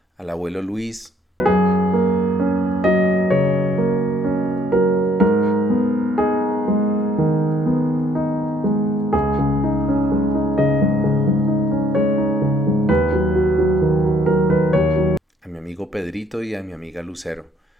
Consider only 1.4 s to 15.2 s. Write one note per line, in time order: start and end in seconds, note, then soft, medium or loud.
1.46 3.28 F#2 medium
1.46 2.85 G#4 medium
1.93 2.67 A#3 medium
2.40 3.13 C#4 medium
2.84 3.59 F#3 medium
2.84 3.31 D#5 medium
3.30 4.06 C#3 soft
3.30 4.72 C#5 medium
3.78 4.53 A#3 soft
4.24 5.02 C#4 medium
4.72 5.22 F#3 soft
4.72 5.19 A#4 medium
5.20 7.12 G#2 medium
5.20 6.18 A#4 medium
5.70 6.48 B3 soft
6.18 6.97 D#4 medium
6.18 8.63 G#4 medium
6.68 7.46 G#3 soft
7.18 7.95 D#3 medium
7.66 8.44 B3 soft
8.15 8.94 D#4 soft
8.64 9.13 G#3 soft
9.13 11.01 C#2 medium
9.13 10.58 G#4 medium
9.39 9.77 C#3 soft
9.64 10.02 D#4 soft
9.88 10.26 C#4 soft
10.12 10.50 G#3 soft
10.35 10.73 D#4 soft
10.58 10.96 C#3 soft
10.58 11.96 D#5 medium
10.82 11.19 G#2 soft
11.04 11.41 C#3 soft
11.27 11.64 G#2 soft
11.48 11.86 D#4 soft
11.71 12.09 C#4 soft
11.95 12.33 G#3 soft
11.95 12.88 C#5 medium
12.18 12.56 D#4 soft
12.42 12.79 C#3 soft
12.67 12.90 G#2 soft
12.89 14.68 D#2 soft
12.89 14.27 B4 medium
13.12 13.49 F#3 soft
13.35 13.72 F#4 soft
13.58 13.95 F#3 soft
13.82 14.18 D#3 soft
14.05 14.41 F#4 soft
14.26 14.63 F#3 soft
14.26 14.49 A#4 medium
14.50 14.86 D#3 soft
14.50 14.72 B4 medium
14.73 15.17 D#2 soft
14.73 15.17 C#5 medium
14.97 15.17 F#3 soft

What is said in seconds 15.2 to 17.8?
a mi amigo Pedrito y a mi amiga Lucero,